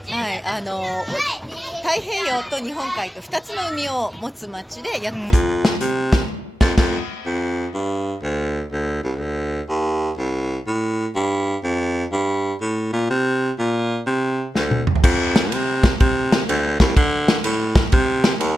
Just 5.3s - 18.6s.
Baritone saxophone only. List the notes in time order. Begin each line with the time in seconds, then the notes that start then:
5.33 F2
5.81 C3
6.61 F2
6.78 F2
7.26 F2
7.74 G2
8.23 D2
8.72 D2
9.03 C2
9.20 D2
9.69 D#2
10.18 C2
10.67 A2
11.15 G2
11.64 F2
12.12 G2
12.61 A2
12.93 A#2
13.10 C3
13.58 A#2
14.07 C3
14.55 D2
15.04 F2
15.52 C3
16.00 C3
16.49 D2
16.80 C2
16.96 D3
17.44 A2
17.93 C3
18.40 D#2